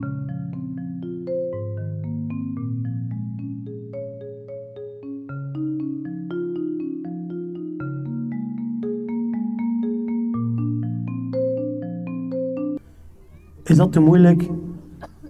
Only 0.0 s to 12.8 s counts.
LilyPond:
<<
  \new Staff \with { instrumentName = "Marimba" } { \time 5/4 \key bes \minor \tempo 4 = 119 r2 r8 c''8 r4. c'8 | r2 r8 des''4 r4. | \key des \major r2 f'4 r2 | r2 aes'4 r2 |
r2 c''4 r2 | }
  \new Staff \with { instrumentName = "Marimba" } { \time 5/4 \key bes \minor des8 f8 c'8 f8 f'4 aes,8 ees8 bes4 | bes,8 f8 aes8 des'8 aes'4 aes'8 des''8 aes'8 des'8 | \key des \major des8 ees'8 des'8 f4 ees'8 des'8 f8 f'8 ees'8 | des8 bes8 aes8 bes4 bes8 aes8 bes8 aes'8 bes8 |
bes,8 d'8 f8 c'4 d'8 f8 c'8 c''8 d'8 | }
>>